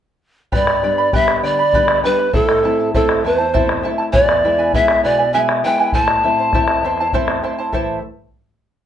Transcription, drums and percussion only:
0.52 bombo low
0.67 bombo rim
1.13 bombo low
1.28 bombo rim
1.73 bombo low
1.88 bombo rim
2.19 bombo rim
2.34 bombo low
2.49 bombo rim
2.94 bombo low
3.09 bombo rim
3.55 bombo low
3.69 bombo rim
4.00 bombo rim
4.13 bombo low
4.29 bombo rim
4.73 bombo low
4.88 bombo rim
5.49 bombo rim
5.78 bombo rim
5.92 bombo low
6.08 bombo rim
6.23 bombo rim
6.53 bombo rim, bombo low
6.68 bombo rim
6.83 bombo rim
6.97 bombo rim
7.13 bombo low
7.28 bombo rim
7.73 bombo low

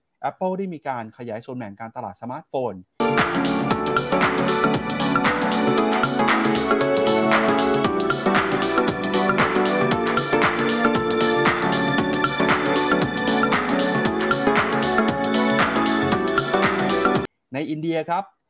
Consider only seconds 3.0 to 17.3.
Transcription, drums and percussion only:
3.08 high conga
3.19 kick, clap, closed hi-hat
3.34 closed hi-hat, low conga
3.45 open hi-hat, muted conga
3.60 high conga
3.70 kick, closed hi-hat
3.86 closed hi-hat, muted conga
3.96 open hi-hat, high conga, high woodblock
4.12 closed hi-hat
4.22 kick, clap, closed hi-hat
4.38 closed hi-hat, muted conga, high conga
4.48 open hi-hat
4.64 closed hi-hat, high woodblock
4.74 kick, closed hi-hat, muted conga, high conga
4.89 closed hi-hat, low conga
5.00 open hi-hat
5.15 high conga, high woodblock
5.25 kick, clap, closed hi-hat, muted conga
5.41 closed hi-hat, low conga
5.52 open hi-hat
5.67 muted conga, high conga
5.77 closed hi-hat
5.93 clap, closed hi-hat
6.03 open hi-hat, high conga, high woodblock
6.19 closed hi-hat, muted conga
6.29 clap, closed hi-hat
6.45 closed hi-hat, high conga
6.55 open hi-hat, muted conga
6.71 closed hi-hat, high woodblock
6.81 closed hi-hat, high conga
6.97 closed hi-hat, low conga
7.06 open hi-hat, muted conga
7.22 high conga, low conga
7.33 clap, closed hi-hat
7.47 closed hi-hat, muted conga, low conga
7.58 open hi-hat
7.74 closed hi-hat, high conga
7.84 kick, closed hi-hat
8.00 closed hi-hat
8.10 open hi-hat, muted conga, high conga, high woodblock
8.26 closed hi-hat
8.36 kick, clap, closed hi-hat
8.51 closed hi-hat, muted conga, high conga
8.62 open hi-hat
8.78 closed hi-hat, high woodblock
8.87 kick, closed hi-hat, high conga
9.03 closed hi-hat, muted conga, low conga
9.14 open hi-hat
9.29 high conga, high woodblock
9.39 kick, clap, closed hi-hat, muted conga
9.55 closed hi-hat, low conga
9.65 open hi-hat
9.81 high conga
9.91 kick, closed hi-hat, muted conga
10.07 clap, closed hi-hat
10.17 open hi-hat, high conga, high woodblock
10.32 closed hi-hat, muted conga
10.43 kick, clap, closed hi-hat
10.58 closed hi-hat, high conga
10.69 open hi-hat
10.84 closed hi-hat, muted conga, high woodblock
10.95 kick, closed hi-hat, high conga
11.10 closed hi-hat, low conga
11.21 open hi-hat, muted conga
11.36 high conga
11.46 kick, clap, closed hi-hat
11.62 closed hi-hat, low conga
11.72 open hi-hat, muted conga
11.88 high conga
11.98 kick, closed hi-hat
12.13 closed hi-hat, muted conga
12.24 open hi-hat, high conga, high woodblock
12.40 closed hi-hat
12.50 kick, clap, closed hi-hat
12.65 closed hi-hat, muted conga, high conga
12.76 open hi-hat
12.91 closed hi-hat, high woodblock
13.02 kick, closed hi-hat, muted conga, high conga
13.17 closed hi-hat, low conga
13.27 open hi-hat
13.43 high conga, high woodblock
13.53 kick, clap, closed hi-hat
13.68 closed hi-hat, low conga
13.79 open hi-hat
13.95 muted conga, high conga
14.05 kick, closed hi-hat
14.21 clap, closed hi-hat
14.31 open hi-hat, high conga, high woodblock
14.46 closed hi-hat, muted conga
14.57 kick, clap, closed hi-hat
14.72 closed hi-hat, high conga
14.82 open hi-hat, muted conga
14.98 closed hi-hat, high woodblock
15.08 kick, closed hi-hat, high conga
15.24 closed hi-hat, low conga
15.34 open hi-hat, muted conga
15.50 closed hi-hat, high conga
15.60 kick, clap, closed hi-hat
15.75 closed hi-hat, muted conga, low conga
15.86 open hi-hat
16.02 high conga
16.12 kick, closed hi-hat
16.28 closed hi-hat
16.37 open hi-hat, muted conga, high conga, high woodblock
16.53 closed hi-hat
16.64 kick, clap, closed hi-hat
16.79 closed hi-hat, muted conga, high conga
16.89 open hi-hat
17.05 closed hi-hat, high woodblock
17.15 kick, closed hi-hat, high conga

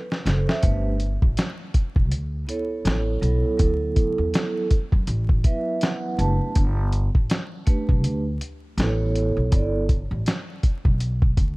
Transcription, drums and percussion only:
0.12 snare
0.26 snare, closed hi-hat
0.49 snare
0.63 kick, closed hi-hat
1.00 closed hi-hat
1.22 kick
1.37 snare, closed hi-hat
1.74 kick, closed hi-hat
1.96 kick
2.12 closed hi-hat
2.49 closed hi-hat
2.85 snare, closed hi-hat
3.23 closed hi-hat
3.59 kick, closed hi-hat
3.96 kick, closed hi-hat
4.34 snare, closed hi-hat
4.71 kick, closed hi-hat
4.92 kick
5.07 closed hi-hat
5.29 kick
5.44 kick, closed hi-hat
5.81 snare, closed hi-hat
6.19 closed hi-hat
6.55 kick, closed hi-hat
6.93 closed hi-hat
7.15 kick
7.30 snare, closed hi-hat
7.67 kick, closed hi-hat
7.89 kick
8.04 closed hi-hat
8.41 closed hi-hat
8.78 snare, closed hi-hat
9.15 closed hi-hat
9.52 kick, closed hi-hat
9.89 kick, closed hi-hat
10.26 snare, closed hi-hat
10.63 kick, closed hi-hat
10.85 kick
11.00 closed hi-hat
11.22 kick
11.37 kick, closed hi-hat

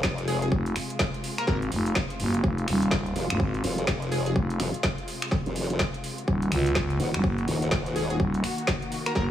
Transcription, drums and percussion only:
0.03 kick, snare
0.18 closed hi-hat
0.28 open hi-hat
0.42 closed hi-hat
0.52 kick
0.66 closed hi-hat
0.76 finger snap, open hi-hat
0.90 closed hi-hat
0.99 kick, snare
1.14 closed hi-hat
1.24 open hi-hat
1.38 finger snap, closed hi-hat
1.47 kick, snare
1.62 closed hi-hat
1.72 open hi-hat
1.86 closed hi-hat
1.95 kick, snare
2.10 closed hi-hat
2.20 open hi-hat
2.34 closed hi-hat
2.44 kick
2.58 closed hi-hat
2.68 finger snap, open hi-hat
2.82 closed hi-hat
2.91 kick, snare
3.06 closed hi-hat
3.16 open hi-hat
3.30 finger snap, closed hi-hat
3.40 kick
3.54 closed hi-hat
3.64 open hi-hat
3.78 closed hi-hat
3.87 kick, snare
4.02 closed hi-hat
4.12 open hi-hat
4.26 closed hi-hat
4.36 kick
4.50 closed hi-hat
4.60 finger snap, open hi-hat
4.74 closed hi-hat
4.83 kick, snare
4.98 closed hi-hat
5.08 open hi-hat
5.22 finger snap, closed hi-hat
5.31 kick, snare
5.46 closed hi-hat
5.56 open hi-hat
5.70 closed hi-hat
5.79 kick, snare
5.94 closed hi-hat
6.04 open hi-hat
6.18 closed hi-hat
6.28 kick
6.42 closed hi-hat
6.52 finger snap, open hi-hat
6.66 closed hi-hat
6.75 kick, snare
6.90 closed hi-hat
7.00 open hi-hat
7.14 finger snap, closed hi-hat
7.24 kick
7.38 closed hi-hat
7.48 open hi-hat
7.62 closed hi-hat
7.71 kick, snare
7.86 closed hi-hat
7.96 open hi-hat
8.10 closed hi-hat
8.20 kick
8.34 closed hi-hat
8.44 finger snap, open hi-hat
8.58 closed hi-hat
8.67 kick, snare
8.82 closed hi-hat
8.92 open hi-hat
9.06 finger snap, closed hi-hat
9.15 kick, snare

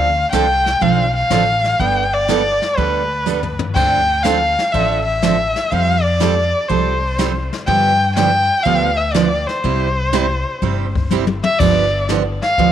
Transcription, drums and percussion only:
0.33 snare, hi-hat pedal
0.66 snare
0.82 brush sweep, kick
1.31 snare, hi-hat pedal
1.64 snare
1.80 brush sweep, kick
2.29 snare, hi-hat pedal
2.62 snare
2.78 brush sweep, kick
3.27 hi-hat pedal
3.43 floor tom
3.59 floor tom
3.76 brush sweep, kick, crash
4.25 snare, hi-hat pedal
4.59 snare
4.74 brush sweep, kick
5.23 snare, hi-hat pedal
5.56 snare
5.72 brush sweep, kick
6.21 snare, hi-hat pedal
6.70 brush sweep, kick
7.19 snare, hi-hat pedal
7.53 snare
7.67 brush sweep, kick
8.17 snare, hi-hat pedal
8.66 brush sweep, kick
9.15 snare, hi-hat pedal
9.49 snare
9.64 brush sweep, kick
10.13 snare, hi-hat pedal
10.62 brush sweep, kick
10.95 kick
11.11 hi-hat pedal, high tom
11.27 high tom
11.44 high tom
11.60 brush sweep, kick, crash
12.09 snare, hi-hat pedal
12.42 snare
12.58 brush sweep, kick

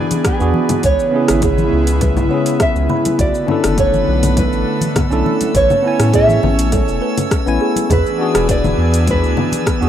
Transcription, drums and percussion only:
0.11 closed hi-hat, low conga, shaker
0.25 kick, cross-stick, closed hi-hat, shaker
0.40 shaker
0.54 low conga
0.69 closed hi-hat, high conga, low conga, shaker
0.83 kick, closed hi-hat, shaker
0.99 shaker
1.28 cross-stick, closed hi-hat, shaker
1.42 kick, closed hi-hat, low conga, shaker
1.58 low conga, shaker
1.87 closed hi-hat, shaker
2.01 kick, closed hi-hat, high conga, shaker
2.17 low conga, shaker
2.46 closed hi-hat, shaker
2.60 kick, cross-stick, closed hi-hat, shaker
2.76 shaker
2.90 low conga
3.05 closed hi-hat, high conga, shaker
3.19 kick, closed hi-hat, shaker
3.35 shaker
3.48 low conga
3.64 cross-stick, closed hi-hat, shaker
3.78 kick, closed hi-hat, shaker
3.94 low conga, shaker
4.23 closed hi-hat, low conga, shaker
4.37 kick, closed hi-hat, high conga, shaker
4.53 shaker
4.81 closed hi-hat, low conga, shaker
4.96 kick, cross-stick, closed hi-hat, low conga, shaker
5.12 shaker
5.26 low conga
5.41 closed hi-hat, high conga, shaker
5.55 kick, closed hi-hat, shaker
5.70 low conga, shaker
6.00 cross-stick, closed hi-hat, shaker
6.13 kick, closed hi-hat, shaker
6.29 low conga, shaker
6.43 low conga
6.59 closed hi-hat, shaker
6.72 kick, closed hi-hat, high conga, shaker
6.88 shaker
7.18 closed hi-hat, low conga, shaker
7.31 kick, cross-stick, closed hi-hat, shaker
7.47 shaker
7.76 closed hi-hat, high conga, shaker
7.90 kick, closed hi-hat, low conga, shaker
8.06 shaker
8.35 cross-stick, closed hi-hat, shaker
8.49 kick, closed hi-hat, shaker
8.64 low conga, shaker
8.94 closed hi-hat, shaker
9.07 kick, closed hi-hat, high conga, shaker
9.24 shaker
9.37 low conga
9.52 closed hi-hat, low conga, shaker
9.66 kick, cross-stick, closed hi-hat, shaker
9.82 shaker

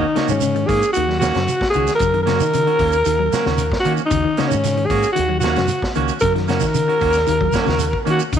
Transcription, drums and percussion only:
0.16 snare, closed hi-hat, shekere
0.29 shekere
0.41 closed hi-hat, shekere
0.56 closed hi-hat
0.69 kick, open hi-hat, shekere
0.83 closed hi-hat, shekere
0.94 closed hi-hat, shekere
1.10 snare
1.21 snare, closed hi-hat, shekere
1.34 snare, closed hi-hat, shekere
1.48 closed hi-hat, shekere
1.61 kick, snare
1.73 closed hi-hat, shekere
1.87 snare, closed hi-hat, shekere
1.99 kick, closed hi-hat, shekere
2.14 closed hi-hat
2.27 snare, closed hi-hat, shekere
2.40 snare, shekere
2.53 closed hi-hat, shekere
2.67 closed hi-hat
2.79 kick, open hi-hat, shekere
2.92 closed hi-hat, shekere
3.05 closed hi-hat, shekere
3.32 snare, closed hi-hat, shekere
3.46 snare, shekere
3.58 closed hi-hat, shekere
3.72 kick, snare
3.85 closed hi-hat, shekere
3.97 shekere
4.11 kick, closed hi-hat, shekere
4.37 snare, closed hi-hat, shekere
4.51 shekere
4.63 snare, closed hi-hat, shekere
4.77 closed hi-hat
4.90 kick, open hi-hat, shekere
5.03 closed hi-hat, shekere
5.16 closed hi-hat, shekere
5.41 snare, closed hi-hat, shekere
5.56 snare, closed hi-hat, shekere
5.68 closed hi-hat, shekere
5.82 kick, snare
5.95 closed hi-hat, shekere
6.08 closed hi-hat, shekere
6.20 kick, closed hi-hat, shekere
6.36 snare, closed hi-hat
6.48 snare, closed hi-hat, shekere
6.60 kick, snare, shekere
6.75 closed hi-hat, shekere
6.89 closed hi-hat
7.01 kick, open hi-hat, shekere
7.13 closed hi-hat, shekere
7.17 snare
7.27 closed hi-hat, shekere
7.41 kick
7.52 kick, snare, closed hi-hat, shekere
7.67 snare, shekere
7.79 closed hi-hat, shekere
7.93 kick
8.06 closed hi-hat, shekere
8.19 shekere
8.33 kick, closed hi-hat, shekere

